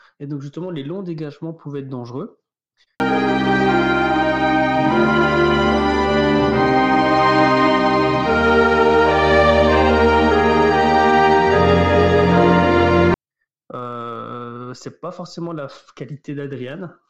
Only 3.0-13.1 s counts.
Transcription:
Already playing: C2 C3 G3 C4 D#4 C5 D#5 G5
3.08 G#4
3.28 D#4 G4 G5
3.68 F4
4.09 D#4 G5
4.74 D3
4.78 G3
4.83 D4
4.87 D2 F4 B4 D5 G5
4.92 D2 B3 G4 B5
5.70 B3 D4 G5
6.37 C3
6.41 G3
6.46 D#4
6.53 C2 C4 D#4 D#5 G5 C6
8.07 D#3
8.12 G3
8.16 D#4
8.21 D#2 A#4
8.25 D#2 A#3 G4 A#4 G5 A#5
9.07 D5
9.67 C5
9.88 A#3 A#4 G5
10.30 G#4
10.71 A#3 G4 G5
11.35 F3
11.39 A#3
11.44 D4
11.48 F1 F2 A#3 D4 G#4 A#4 D5 F5
11.52 G#4
12.32 A#3 F4 D5
12.95 D#3
13.00 A#3
13.04 D#4
13.09 A#4 D#5 A#5

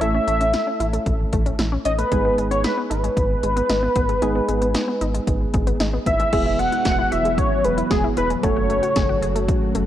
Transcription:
0.01 A1 A3 C#4 E4 A4 E5, closed hi-hat
0.15 C#4
0.28 A1 A3, closed hi-hat
0.41 C#4, closed hi-hat
0.54 E4, snare, closed hi-hat
0.67 C#4
0.80 A1 E4, closed hi-hat
0.93 A3, closed hi-hat
1.06 A1, kick, closed hi-hat
1.33 A1 A3, kick, closed hi-hat
1.46 C#4, closed hi-hat
1.59 A1 E4, snare, closed hi-hat
1.72 C#4
1.85 A1 C#4 D#5, closed hi-hat
1.98 A3 B4, closed hi-hat
2.12 G#1 G#3 B3 D#4 G#4, kick, closed hi-hat
2.25 B3
2.38 G#1 G#3, closed hi-hat
2.51 B3 C#5, closed hi-hat
2.64 D#4 B4, snare, closed hi-hat
2.77 B3
2.90 G#1 D#4 B4, closed hi-hat
3.04 G#3, closed hi-hat
3.17 G#1, kick, closed hi-hat
3.43 G#1 G#3, closed hi-hat
3.57 B3, closed hi-hat
3.70 G#1 D#4, snare, closed hi-hat
3.83 B3
3.96 G#1 B3, kick, closed hi-hat
4.09 G#3, closed hi-hat
4.22 G#1 G#3 B3 D#4 G#4, closed hi-hat
4.35 B3
4.49 G#1 G#3, closed hi-hat
4.62 B3, closed hi-hat
4.75 D#4, snare, closed hi-hat
4.88 B3
5.01 G#1 D#4, closed hi-hat
5.14 G#3, closed hi-hat
5.27 G#1, kick, closed hi-hat
5.54 G#1 G#3, kick, closed hi-hat
5.67 B3, closed hi-hat
5.80 G#1 D#4, snare, closed hi-hat
5.93 B3
6.06 G#1 B3 E5, kick, closed hi-hat
6.20 G#3, closed hi-hat
6.32 E1 E3 F#3 G#3 B3 E4 F#4 G#4, kick, closed hi-hat, crash
6.46 E4
6.59 G#3 F#5, closed hi-hat
6.72 E4, closed hi-hat
6.85 E1 F#4 F#5, kick, snare, closed hi-hat
6.99 E4
7.12 E1 F#4 E5, closed hi-hat
7.25 G#3, closed hi-hat
7.38 C#5, kick, closed hi-hat
7.64 E1 G#3 B4, closed hi-hat
7.78 E4, closed hi-hat
7.91 E1 F#4 G#4, kick, snare, closed hi-hat
8.04 E4
8.17 E1 E4 B4, closed hi-hat
8.30 G#3, closed hi-hat
8.43 F#1 C#3 A3 C#4 F#4 A4 C#5, kick, closed hi-hat
8.56 F#4
8.70 A3, closed hi-hat
8.83 F#4, closed hi-hat
8.96 F#1 G#4, kick, snare, closed hi-hat
9.09 F#4
9.22 F#1 G#4, closed hi-hat
9.35 A3, closed hi-hat
9.48 kick, closed hi-hat
9.75 F#1 A3, closed hi-hat

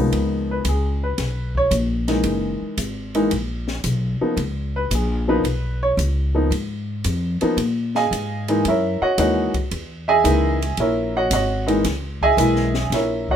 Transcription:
Already playing: C2 C#2 F3 A#3 B3 D#4
0.12 C#2, ride
0.51 B4
0.65 C#2, hi-hat pedal, ride
0.69 G#4
1.03 B4
1.18 B1, snare, ride
1.55 C#5, kick
1.71 A#1, hi-hat pedal, ride
2.08 E3 G#3 A#3 D#4, snare, ride
2.24 F#1, ride
2.61 muted upright bass stroke
2.77 G#1, hi-hat pedal, ride
3.15 E3 G#3 A#3 D#4, ride
3.31 A#1, ride
3.68 snare
3.84 B1, hi-hat pedal, ride
4.21 F3 A#3 B3 D#4, muted upright bass stroke
4.37 C#2, ride
4.76 B4
4.91 A#1, hi-hat pedal, ride
4.95 G#4
5.28 F3 A#3 B3 D#4 B4
5.44 B1, ride
5.83 C#5
5.97 C#2, hi-hat pedal, ride
6.35 F3 A#3 B3 D#4
6.51 G#2, ride
7.04 F2, hi-hat pedal, ride
7.41 F3 A#3 B3 D#4, muted upright bass stroke, ride
7.57 A#2, ride
7.95 G#4 D#5 F5 G#5, snare
8.11 G#2, hi-hat pedal, ride
8.48 E3 G#3 A#3 D#4, ride
8.65 F#2 E4 A#4 C#5 E5, ride
9.01 F#4 C#5 D#5 F#5, muted upright bass stroke
9.18 D#2 E3 G#3 A#3 D#4 F#4 C#5 D#5 F#5, hi-hat pedal, ride
9.54 muted upright bass stroke, kick, ride
9.71 E2, ride
10.08 G#4 D#5 E5 G#5
10.24 C#2 E3 G#3 A#3 D#4, hi-hat pedal, ride
10.62 ride
10.77 A#1 E4 A#4 C#5 E5, ride
11.17 F#4 C#5 D#5 F#5
11.31 G#1 F#4 C#5 D#5 F#5, hi-hat pedal, ride
11.67 E3 G#3 A#3 D#4, ride
11.84 C#2, snare, ride
12.22 G#4 D#5 E5 G#5, kick
12.37 B1 E3 G#3 A#3 E4, hi-hat pedal, ride
12.56 snare
12.74 snare
12.90 A#1 E4 E5, snare, ride
12.94 A#4 C#5
13.28 F#4 C#5 D#5 F#5, kick

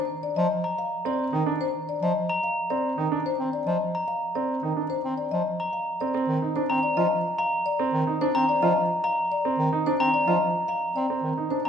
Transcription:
Already playing: C5
0.23 D5
0.36 F3 D#5
0.64 A#5
0.79 F5
1.05 C4 D5
1.33 D#3 D#4
1.46 D4
1.61 C5
1.89 D5
2.02 F3 D#5
2.29 A#5
2.44 F5
2.70 C4 D5
2.98 D#3 D#4
3.12 D4
3.26 C5
3.39 C4
3.53 D5
3.67 F3 D#5
3.95 A#5
4.08 F5
4.35 C4 D5
4.63 D#3 D#4
4.77 D4
4.90 C5
5.05 C4
5.18 D5
5.31 F3 D#5
5.60 A#5
5.73 F5
6.00 C4 D5
6.15 C4
6.28 D#3
6.42 D#4
6.56 D4 C5
6.70 C4 A#5
6.83 D5
6.97 F3 F4 D#5
7.38 F5 A#5
7.66 D5
7.79 C4
7.93 D#3
8.07 D#4
8.21 D4 C5
8.35 C4 A#5
8.49 D5
8.62 F3 F4 D#5
9.04 F5 A#5
9.32 D5
9.45 C4
9.59 D#3
9.73 D#4
9.86 D4 C5
9.99 C4 A#5
10.14 D5
10.27 F3 F4 D#5
10.68 F5 A#5
10.96 C4 D5
11.10 C4
11.23 D#3
11.38 D#4
11.50 D4 C5

